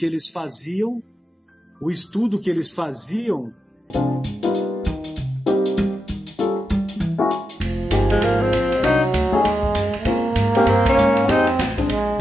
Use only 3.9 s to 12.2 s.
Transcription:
3.93 upright bass C3, grand piano F3 G#3 C4 D4 F4, closed hi-hat
4.24 upright bass G#2, closed hi-hat
4.43 grand piano G3 A#3 B3 D#4 F4, closed hi-hat
4.55 closed hi-hat
4.85 upright bass D#3, closed hi-hat
5.04 closed hi-hat
5.16 upright bass C3, closed hi-hat
5.46 grand piano G3 A#3 C4 D#4 G4, closed hi-hat
5.66 closed hi-hat
5.77 upright bass G3, closed hi-hat
6.08 upright bass D#3, closed hi-hat
6.27 closed hi-hat
6.39 grand piano G3 A#3 C#4 F4 A4, closed hi-hat
6.70 upright bass G3, closed hi-hat
6.89 closed hi-hat
7.00 upright bass E3, closed hi-hat
7.18 grand piano G#3 A#3 C#4 E4 F#4
7.31 closed hi-hat
7.49 closed hi-hat
7.60 upright bass F1, trombone F3, kick, ride
7.90 upright bass G1, grand piano G#3 A#3 D#4 G4, kick, hi-hat pedal, ride
8.10 tenor saxophone G#3, ride
8.22 upright bass G#1, tenor saxophone A#3, kick, ride
8.42 tenor saxophone C4
8.53 upright bass A#1, kick, hi-hat pedal, ride
8.72 ride
8.76 trombone G#3
8.82 upright bass C2, trombone F#3, grand piano A#3 D4 D#4 F#4, tenor saxophone D#4, kick, ride
9.14 upright bass D2, kick, hi-hat pedal, ride
9.32 grand piano A3 C#4 D#4 G#4, muted upright bass stroke
9.42 upright bass D#2, trombone G#3, kick, ride
9.63 kick
9.75 upright bass F#2, kick, hi-hat pedal, ride
9.93 muted upright bass stroke, ride
9.99 trombone A3
10.05 upright bass A#2, grand piano G#3 C4 C#4 F4, trombone A#3, kick, ride
10.36 upright bass G#2, kick, hi-hat pedal, ride
10.55 grand piano G#3 C4 C#4 G4, tenor saxophone A#3, ride
10.66 upright bass G2, tenor saxophone C4, kick, ride
10.86 tenor saxophone C#4, kick, ride
10.97 upright bass G#2, hi-hat pedal
11.17 ride
11.27 upright bass F2, grand piano G#3 C4 D#4 G4, trombone C4, tenor saxophone D#4, kick, ride
11.47 ride
11.59 upright bass A1, kick, snare, hi-hat pedal, ride
11.77 grand piano G#3 C4 D4 G#4, kick, ride
11.89 upright bass A#1, trombone G#3, kick, ride

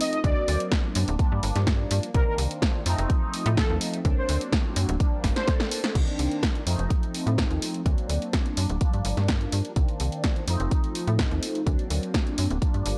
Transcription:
Already playing: analog polysynth F3 A3 C4 D#4
0.01 analog polysynth D#5, open hi-hat
0.13 analog polysynth D#5, closed hi-hat
0.23 fm bass D2, analog polysynth F#3 A#3 C4 D4 D5, kick, closed hi-hat
0.48 fm bass D2, open hi-hat
0.60 closed hi-hat
0.72 kick, snare, closed hi-hat
0.95 fm bass F#2, open hi-hat
1.08 fm bass D1, closed hi-hat
1.18 analog polysynth F3 G3 A#3 D4, kick, closed hi-hat
1.32 fm bass G2
1.43 fm bass G1, open hi-hat
1.56 fm bass G2, snare, closed hi-hat
1.67 kick, snare, closed hi-hat
1.91 fm bass G2, open hi-hat
2.03 closed hi-hat
2.14 fm bass C2, analog polysynth D#3 A#3 C4 D4 A#4, kick, closed hi-hat
2.27 analog polysynth A#4
2.38 fm bass C2, open hi-hat
2.51 closed hi-hat
2.62 kick, snare, closed hi-hat
2.85 fm bass F2, analog polysynth F3 A3 C4 D#4, open hi-hat
2.98 fm bass F1, closed hi-hat
3.10 kick, closed hi-hat
3.34 open hi-hat
3.46 fm bass A2, closed hi-hat
3.57 analog polysynth A4, kick, snare, closed hi-hat
3.70 fm bass D#2
3.81 open hi-hat
3.94 closed hi-hat
4.04 fm bass D2, analog polysynth F#3 A#3 C4 D4, kick, closed hi-hat
4.18 analog polysynth C5
4.29 fm bass D2, open hi-hat
4.41 closed hi-hat
4.52 kick, snare, closed hi-hat
4.76 fm bass F#2, open hi-hat
4.89 fm bass D1, closed hi-hat
5.00 analog polysynth F3 G3 A#3 D4, kick, closed hi-hat
5.24 fm bass G1, kick, snare, open hi-hat
5.36 analog polysynth C5, snare, closed hi-hat
5.48 analog polysynth A#3 C4 D4 A4, kick, snare, closed hi-hat
5.60 snare
5.71 open hi-hat
5.84 snare, closed hi-hat
5.95 fm bass C2, analog polysynth D#3 A#3 C4 D4, kick, closed hi-hat, crash
6.08 closed hi-hat
6.19 fm bass C2, open hi-hat
6.32 closed hi-hat
6.43 kick, snare, closed hi-hat
6.55 closed hi-hat
6.66 fm bass F2, analog polysynth F3 A3 C4 D#4, open hi-hat
6.79 fm bass F1, closed hi-hat
6.90 kick, closed hi-hat
7.03 closed hi-hat
7.14 open hi-hat
7.26 fm bass A2, closed hi-hat
7.38 kick, snare, closed hi-hat
7.50 fm bass D#2, closed hi-hat
7.62 open hi-hat
7.74 closed hi-hat
7.85 fm bass D2, analog polysynth F#3 A#3 C4 D4, kick, closed hi-hat
7.98 closed hi-hat
8.09 fm bass D2, open hi-hat
8.22 closed hi-hat
8.33 kick, snare, closed hi-hat
8.46 closed hi-hat
8.57 fm bass F#2, open hi-hat
8.70 fm bass D1, closed hi-hat
8.80 analog polysynth F3 G3 A#3 D4, kick, closed hi-hat
8.94 fm bass G2, closed hi-hat
9.05 fm bass G1, open hi-hat
9.17 fm bass G2, snare, closed hi-hat
9.28 kick, snare, closed hi-hat
9.41 closed hi-hat
9.52 fm bass G2, open hi-hat
9.65 closed hi-hat
9.75 fm bass C2, analog polysynth D#3 A#3 C4 D4, kick, closed hi-hat
9.88 closed hi-hat
10.00 fm bass C2, open hi-hat
10.12 closed hi-hat
10.24 kick, snare, closed hi-hat
10.36 closed hi-hat
10.47 fm bass F2, analog polysynth F3 A3 C4 D#4, open hi-hat
10.60 fm bass F1, closed hi-hat
10.71 kick, closed hi-hat
10.84 closed hi-hat
10.95 open hi-hat
11.07 fm bass A2, closed hi-hat
11.19 kick, snare, closed hi-hat
11.31 fm bass D#2, closed hi-hat
11.43 open hi-hat
11.55 closed hi-hat
11.65 fm bass D2, analog polysynth F#3 A#3 C4 D4, kick, closed hi-hat
11.79 closed hi-hat
11.90 fm bass D2, open hi-hat
12.03 closed hi-hat
12.14 kick, snare, closed hi-hat
12.27 closed hi-hat
12.38 fm bass F#2, open hi-hat
12.50 fm bass D1, closed hi-hat
12.61 analog polysynth F3 G3 A#3 D4, kick, closed hi-hat
12.74 fm bass G2, closed hi-hat
12.86 fm bass G1, open hi-hat

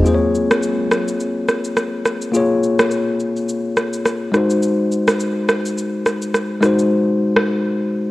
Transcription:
Already playing: tine electric piano C4
0.03 tine electric piano A#3 F4 G#4, shaker
0.08 tine electric piano C5
0.14 tine electric piano C#5
0.35 shaker
0.51 cross-stick, shaker
0.63 shaker
0.91 cross-stick, shaker
1.08 shaker
1.20 shaker
1.49 cross-stick, shaker
1.65 shaker
1.77 cross-stick, shaker
2.06 cross-stick, shaker
2.22 shaker
2.32 tine electric piano A#3 F4 G#4, shaker
2.37 tine electric piano C#5
2.63 shaker
2.79 cross-stick, shaker
2.91 shaker
3.20 shaker
3.37 shaker
3.49 shaker
3.77 cross-stick, shaker
3.93 shaker
4.06 cross-stick, shaker
4.32 tine electric piano G#3 D#4 F#4, cross-stick, shaker
4.37 tine electric piano C5
4.50 shaker
4.63 shaker
4.92 shaker
5.08 cross-stick, shaker
5.20 shaker
5.49 cross-stick, shaker
5.65 shaker
5.78 shaker
6.06 cross-stick, shaker
6.22 shaker
6.34 cross-stick, shaker
6.61 tine electric piano G#3 D#4 F#4, cross-stick, shaker
6.66 tine electric piano C5
6.79 shaker
7.36 cross-stick

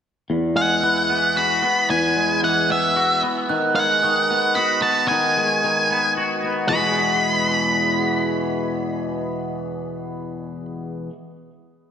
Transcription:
0.30 clean electric guitar E2
0.56 clean electric guitar G#3, lead electric guitar F#5
0.83 clean electric guitar E3
1.10 clean electric guitar B3
1.36 clean electric guitar F#4, lead electric guitar B5
1.62 clean electric guitar B3
1.90 clean electric guitar E2, lead electric guitar G#5
2.16 clean electric guitar G#3
2.43 clean electric guitar E3, lead electric guitar F#5
2.70 clean electric guitar B3, lead electric guitar E5
2.96 clean electric guitar F#4
3.23 clean electric guitar B3
3.49 clean electric guitar D#3, glockenspiel F#6
3.75 clean electric guitar G#3, lead electric guitar F#5
4.03 clean electric guitar D#3, glockenspiel D#6
4.31 clean electric guitar B3
4.55 clean electric guitar F#4, lead electric guitar B5, glockenspiel D#6
4.82 clean electric guitar B3, lead electric guitar A5
5.08 clean electric guitar D#3, lead electric guitar G#5
5.37 clean electric guitar G#3
5.64 clean electric guitar D#3
5.91 clean electric guitar B3
6.17 clean electric guitar F#4
6.44 clean electric guitar B3
6.69 clean electric guitar E2 B2 E3 G#3 B3, lead electric guitar B5
6.73 clean electric guitar F#4

